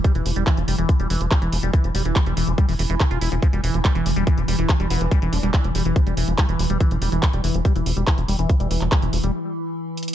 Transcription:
<<
  \new Staff \with { instrumentName = "Synth arpeggio sound" } { \time 4/4 \key e \phrygian \tempo 4 = 142 r1 | r1 | r2. r8 b8 | r8 d'16 d'16 r2. |
r1 | r1 | }
  \new Staff \with { instrumentName = "Acid bass" } { \clef bass \time 4/4 \key e \phrygian g16 e16 f16 g16 e16 f16 g16 e16 f16 g16 e16 f16 g16 e16 f16 g16 | e16 f16 g16 e16 f16 g16 e16 f16 g16 e16 e16 e16 d16 f'16 e'16 f16 | f16 g16 e16 f16 g16 e16 f16 g16 e16 f16 g16 e16 f16 g16 e16 f16 | g16 e16 f16 g16 e16 f16 g16 e16 f16 g16 e16 f16 g16 e16 f16 g16 |
e16 f16 g16 e16 f16 g16 e16 f16 g16 e16 f16 g16 e16 f16 g16 e16 | f16 g16 e16 f16 g16 e16 f16 g16 r2 | }
  \new Staff \with { instrumentName = "Ambient pad" } { \clef bass \time 4/4 \key e \phrygian e1~ | e1~ | e1~ | e1~ |
e1~ | e1 | }
  \new Staff \with { instrumentName = "Analog synth bass" } { \clef bass \time 4/4 \key e \phrygian r16 e,,16 e,,16 e,,16 r16 e,,16 f,,16 e,,16 r16 e,,16 e,,16 e,,16 r16 e,,16 e,,16 e,,16 | r16 e,,16 e,,16 e,,16 r16 e,,16 e,,16 e,,16 r16 e,,16 e,,16 e,,16 r16 e,,16 e,,16 e,,16 | r16 e,,16 e,,16 e,,16 r16 e,,16 f,,16 e,,16 r16 e,,16 e,,16 e,,16 r16 e,,16 e,,16 e,,16 | r16 e,,16 e,,16 e,,16 r16 e,,16 e,,16 e,,16 r16 e,,16 e,,16 e,,16 r16 e,,16 e,,16 e,,16 |
r16 e,,16 e,,16 e,,16 r16 e,,16 f,,16 e,,16 r16 e,,16 e,,16 e,,16 r16 e,,16 e,,16 e,,16 | r16 e,,16 e,,16 e,,16 r16 e,,16 e,,16 e,,16 r2 | }
  \new DrumStaff \with { instrumentName = "Drums" } \drummode { \time 4/4 <hh bd>16 hh16 hho16 hh16 <hc hh bd>16 hh16 hho16 hh16 <hh bd>16 hh16 hho16 hh16 <hc hh bd>16 hh16 hho16 hh16 | <hh bd>16 hh16 hho16 hh16 <hc hh bd>16 hh16 hho16 hh16 <hh bd>16 hho16 hho16 hh16 <hc hh bd>16 hh16 hho16 hh16 | <hh bd>16 hh16 hho16 hh16 <hc hh bd>16 hh16 hho16 hh16 <hh bd>16 hh16 hho16 hh16 <hc hh bd>16 hh16 hho16 hh16 | <hh bd>16 hh16 hho16 hh16 <hc hh bd>16 hh16 hho16 hh16 <hh bd>16 hh16 hho16 hh16 <hc hh bd>16 hh16 hho16 hh16 |
<hh bd>16 hh16 hho16 hh16 <hc hh bd>16 hh16 hho16 hh16 <hh bd>16 hh16 hho16 hh16 <hc hh bd>16 hh16 hho16 hh16 | <hh bd>16 hh16 hho16 <hc hh>16 <hc hh bd>16 hh16 hho16 hh16 r4 r8 hh32 hh32 hh16 | }
>>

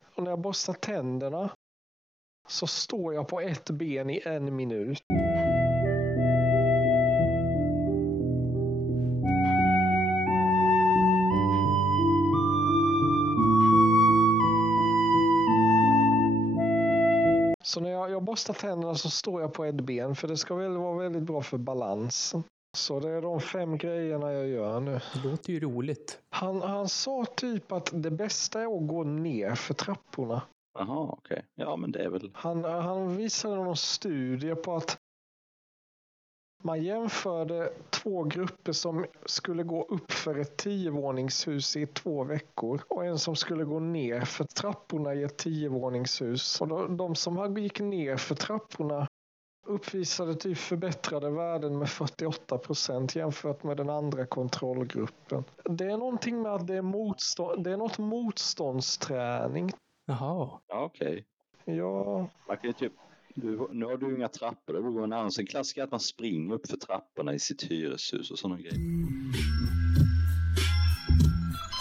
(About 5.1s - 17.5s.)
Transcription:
<<
  \new Staff \with { instrumentName = "Flute" } { \time 12/8 \key e \dorian \tempo 4. = 58 e''4 d''8 e''2~ e''8 r2 | fis''4. a''4. b''4. d'''4. | cis'''4. b''4. a''4 r8 e''4. | }
  \new Staff \with { instrumentName = "Grand piano" } { \clef bass \time 12/8 \key e \dorian e,8 b,8 g'8 b,8 g'8 b,8 e,8 d'8 g'8 b,8 g'8 b,8 | fis,8 fis8 fis'8 fis8 fis'8 fis8 g,8 d8 e'8 d8 e'8 d8 | a,8 e8 e'8 e8 e'8 e8 a,8 cis'8 e'8 e8 e'8 e8 | }
>>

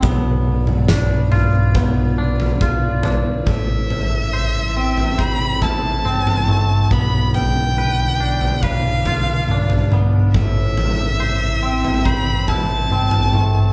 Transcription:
<<
  \new Staff \with { instrumentName = "Violin" } { \time 4/4 \key a \minor \tempo 4 = 70 r1 | e''2 b''8 a''4. | b''8 g''4. f''4. r8 | e''2 b''8 a''4. | }
  \new Staff \with { instrumentName = "Clean electric guitar" } { \time 4/4 \key a \minor b4 d'8 f'8 b8 d'8 f'8 d'8 | a,4 c''8 c'8 c''8 e'8 c'8 a8 | b4 b'8 d'8 b'8 f'8 d'8 b8 | a,4 c''8 c'8 c''8 e'8 c'8 a8 | }
  \new Staff \with { instrumentName = "Ambient pad" } { \time 4/4 \key a \minor <f' b' d'' b''>1 | <c e a e' a'>1 | <b, d f d' f'>1 | <a, c e c' e'>1 | }
  \new Staff \with { instrumentName = "Fingered electric bass" } { \clef bass \time 4/4 \key a \minor b,,1 | a,,1 | b,,1 | a,,1 | }
  \new DrumStaff \with { instrumentName = "Drums" } \drummode { \time 4/4 <bd tomfh>8. toml16 <bd sn tomfh toml>8 <tomfh toml>8 <bd tomfh>8. tomfh16 bd8 tomfh8 | <bd tomfh>8 tomfh8 r8. tomfh16 bd8 <bd tomfh>8 toml16 tomfh16 toml8 | <bd tomfh>8 tomfh8 r8. tomfh16 bd8 <bd tomfh>8 toml16 tomfh16 toml8 | <bd tomfh>8 tomfh8 r8. tomfh16 bd8 <bd tomfh>8 toml16 tomfh16 toml8 | }
>>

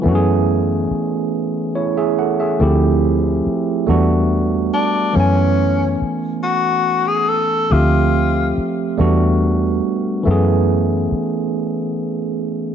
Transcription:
<<
  \new Staff \with { instrumentName = "Tenor saxophone" } { \time 6/8 \key e \dorian \tempo 4. = 47 r2. | r2 r8 d'8 | cis'4 r8 fis'8. gis'16 a'8 | f'4 r2 |
r2. | }
  \new Staff \with { instrumentName = "Tine electric piano" } { \time 6/8 \key e \dorian r2 <e' cis''>16 <gis' e''>16 <a' fis''>16 <gis' e''>16~ | <gis' e''>16 r2 r8. | r2. | r2. |
r2. | }
  \new Staff \with { instrumentName = "Tine electric piano" } { \time 6/8 \key e \dorian <e a b cis' fis' gis'>2. | <f a c' e' g'>4. <fis g a b d' fis'>4. | <e a b cis' gis''>2. | <f a c' g' e''>4. <g a b d' fis'>4. |
<e a b cis' gis'>2. | }
  \new Staff \with { instrumentName = "Fingered electric bass" } { \clef bass \time 6/8 \key e \dorian fis,4 r2 | d,4 r8 e,4 r8 | fis,4 r2 | d,4 r8 e,4 r8 |
fis,4 r2 | }
>>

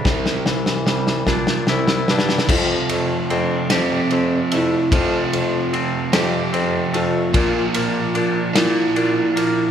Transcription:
<<
  \new Staff \with { instrumentName = "Electric slide guitar" } { \time 6/8 \key f \major \tempo 4. = 49 r2 r8 g'8 | f'4 d'8 c'4 e'8 | f'4 r8 g'4 f'8~ | f'4. e'4. | }
  \new Staff \with { instrumentName = "Clean electric guitar" } { \time 6/8 \key f \major c8 e8 g8 d'8 e'8 d'8 | f8 a8 c'8 g'8 c'8 a8 | f8 a8 c'8 g'8 c'8 a8 | bes,8 bes8 d'4 d'8 bes8 | }
  \new Staff \with { instrumentName = "Overdriven electric guitar" } { \clef bass \time 6/8 \key f \major <c g c'>8 <c g>8 <c g>8 <c g>8 <c g>8 <c g>8 | <f, c f a c'>4. <f, c f a c'>4. | <f, c f a c'>4. <f, c f a c'>4. | <bes, f bes d'>4. <bes, f bes d'>4. | }
  \new Staff \with { instrumentName = "Bassoon" } { \clef bass \time 6/8 \key f \major c,8 c,8 c,8 bes,8 c,8 g,8 | f,8 f,8 f,8 f,8 f,8 f,8 | f,8 f,8 r8 f,8 f,8 f,8 | bes,8 bes,8 bes,8 bes,8 bes,8 bes,8 | }
  \new DrumStaff \with { instrumentName = "Drums" } \drummode { \time 6/8 <bd sn>16 sn16 sn16 sn16 sn16 sn16 <bd sn>16 sn16 sn16 sn16 sn32 sn32 sn32 sn32 | <cymc bd>8 cymr8 cymr8 <cymr sn>8 cymr8 cymr8 | <bd cymr>8 cymr8 cymr8 <cymr sn>8 cymr8 cymr8 | <bd cymr>8 cymr8 cymr8 <cymr sn>8 cymr8 cymr8 | }
>>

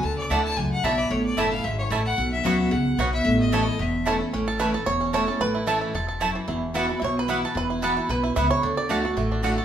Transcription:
<<
  \new Staff \with { instrumentName = "Fiddle" } { \time 4/4 \key a \major \tempo 4 = 223 a''8 d''8 fis''8 a''8 gis''8 fis''8 e''8 d''8 | cis''8 d''8 e''8 f''8 e''8 cis''8 r8 fis''8~ | fis''8 e''4. fis''4 r8 e''8~ | e''8 dis''4. e''4 r4 |
r1 | r1 | r1 | r1 |
r1 | }
  \new Staff \with { instrumentName = "Mandolin" } { \time 4/4 \key a \major r4 <a e' d'' a''>8 r4. <a e' d'' a''>8 r8 | r4 <a e' cis'' a''>8 r4. <a e' cis'' a''>8 r8 | r4 <b fis' cis'' fis''>8 r4. <b fis' cis'' fis''>8 r8 | r4 <a e' cis'' a''>8 r4. <a e' cis'' a''>8 r8 |
r4 <a e' cis'' a''>8 r4. <a e' cis'' a''>8 r8 | r4 <a e' cis'' a''>8 r4. <a e' cis'' a''>8 r8 | r4 <b e' b' fis''>8 r4. <b e' b' fis''>8 r8 | r4 <b e' b' fis''>8 r4. <b e' b' fis''>8 r8 |
r4 <a fis' d'' fis''>8 r4. <a fis' d'' fis''>8 r8 | }
  \new Staff \with { instrumentName = "Five-string banjo" } { \time 4/4 \key a \major << { r4 <a d' e'>8 r4. <a d' e'>8 r8 | r4 <a cis' e'>8 r4. <a cis' e'>8 r8 | r4 <b cis' fis'>8 r4. <b cis' fis'>8 r8 | r4 <a cis' e'>8 r4. <a cis' e'>8 r8 |
r8 a'8 b'8 a'8 cis''4 cis''4 | b'4 a'4 a'4. r8 | r4. r16. e''32 cis''8 b'4 a'8 | b'4 a'4 b'4 e''8 cis''8~ |
cis''8 d''8 a'4. r4. | } \\ { r1 | r1 | r1 | r1 |
cis'4. r4 cis'4 a'8~ | a'8 e'4 e'4 a'8 e'8 e8 | e'4 a'8 e'4. e'4~ | e'8 e'4 e'4 e'4. |
d'4. fis'8 a8 d'8 a8 a'8 | } >> }
  \new Staff \with { instrumentName = "Steel-string acoustic guitar" } { \time 4/4 \key a \major << { r4 <d a d' e'>4 r2 | r4 <e a cis' e'>8 <cis' e'>8 r2 | r4 <fis b cis' fis'>4 r2 | r4 <e a cis' e'>8 <cis' e'>8 r4 <e a cis' e'>8 <cis' e'>8 |
r4 <e a cis' e'>8 <cis' e'>8 r4 <e a cis' e'>8 <cis' e'>8 | r4 <e a cis' e'>4 r2 | r4 <e b e' fis'>8 <e' fis'>8 r4 <e b e' fis'>8 <e' fis'>8 | r4 <e b e' fis'>8 <e' fis'>8 r2 |
r4 <d a d' fis'>8 <d' fis'>8 r4 <d a d' fis'>8 <d' fis'>8 | } \\ { d2 fis,4 b,4 | a,2 gis,4 a,4 | b,2 cis4 b,4 | a,2 e,2 |
a,2 e,2 | a,2 gis,4 fis,4 | e,2 b,2 | e,2 b,4 cis4 |
d2 a,2 | } >> }
  \new Staff \with { instrumentName = "Upright bass" } { \clef bass \time 4/4 \key a \major d,4 d,4 cis,4 b,,4 | a,,4 fis,,4 gis,,4 a,,4 | b,,4 d,4 cis,4 b,,4 | a,,2 e,,2 |
a,,2 e,,2 | a,,2 e,,2 | e,,2 b,,2 | e,,2 b,,4 cis,4 |
d,2 a,,2 | }
>>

